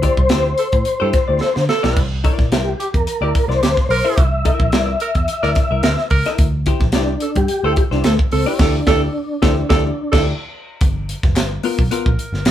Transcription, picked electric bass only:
0.17 C2
0.31 D2
0.73 A2
1.02 G2
1.29 D2
1.57 D3
1.84 B1
1.97 C2
2.38 A#1
2.52 C2
2.94 E2
3.21 D2
3.48 C2
3.62 D2
3.89 B1
4.18 C2
4.60 A#1
4.73 C2
5.15 E2
5.43 D2
5.71 C2
5.83 D2
6.11 C#2
6.39 D2
6.80 A#1
6.93 C2
7.36 G2
7.64 D2
7.91 C2
8.04 D2
8.33 C#2
8.59 D2
8.87 D2
9.42 D2
9.70 D2
10.13 D2
10.81 G1
11.24 F1
11.36 G1
11.79 B1
12.06 A#1
12.32 G1
12.46 A#1

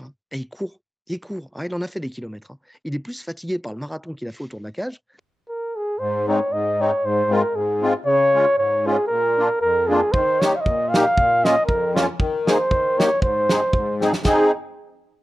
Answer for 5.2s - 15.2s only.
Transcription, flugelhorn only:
5.49 A#4
5.76 G#4
5.99 C5
6.28 C#5
6.53 D#5
6.81 C#5
7.05 C5
7.34 A#4
7.55 G#4
8.06 C#5
8.58 C#5
8.87 G#4
9.07 A#4
9.61 A#4
9.87 G#4
10.12 C5
10.40 C#5
10.55 F5
10.61 D#5
10.89 F5
11.44 D#5
11.66 A#4
12.49 C5
12.98 C#5
13.22 C5
14.25 G#4

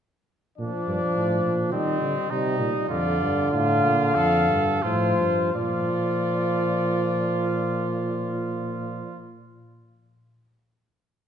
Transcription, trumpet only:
0.58 D4
1.72 C4
2.30 D#4
2.89 F4
3.51 F4
4.15 A4
4.83 F4
5.53 F4

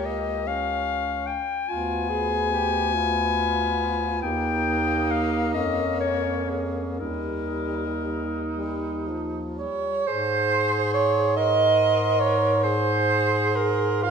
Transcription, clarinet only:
0.06 D#5
0.47 F5
1.27 G5
1.69 G#5
4.22 G5
5.11 F5
5.54 D#5
6.01 C#5
6.50 G#4
7.00 A#4
10.08 C6
11.38 C6
12.64 C6

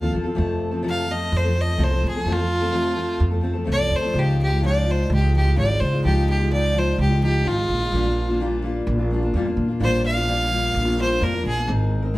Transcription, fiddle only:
Already playing: F5
0.89 F5
1.12 D#5
1.37 C5
1.61 D#5
1.84 C5
2.08 G#4
2.32 F4
3.72 D5
3.96 C5
4.19 G4
4.42 G4
4.66 D5
4.91 C5
5.14 G4
5.36 G4
5.58 D5
5.80 C5
6.04 G4
6.30 G4
6.52 D5
6.78 C5
7.01 G4
7.24 G4
7.47 F4
9.83 C5
10.06 F5
11.02 C5
11.23 A#4
11.47 G#4

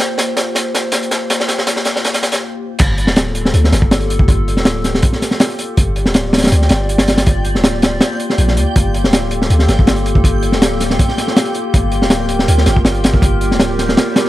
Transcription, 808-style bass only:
2.80 G1
3.07 D1
3.54 D2
3.73 G1
4.28 G1
4.57 D1
5.77 G1
6.06 D1
6.52 D2
6.70 G1
7.27 G1
7.55 D1
8.38 A#1
8.57 D2
8.76 G1
9.04 D1
9.50 D2
9.69 G1
10.24 G1
10.53 D1
11.74 G1
12.02 D1
12.48 D2
12.67 G1
13.22 G1
13.51 D1

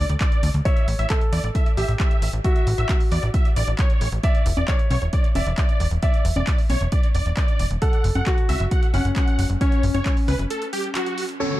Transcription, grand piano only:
Already playing: A4
0.65 C#5
1.10 A4
1.77 G4
2.44 F#4
4.24 E5
4.68 C#5
5.36 E5
6.03 E5
7.82 A4
8.27 F#4
8.94 C#4
9.61 C#4
11.40 A4

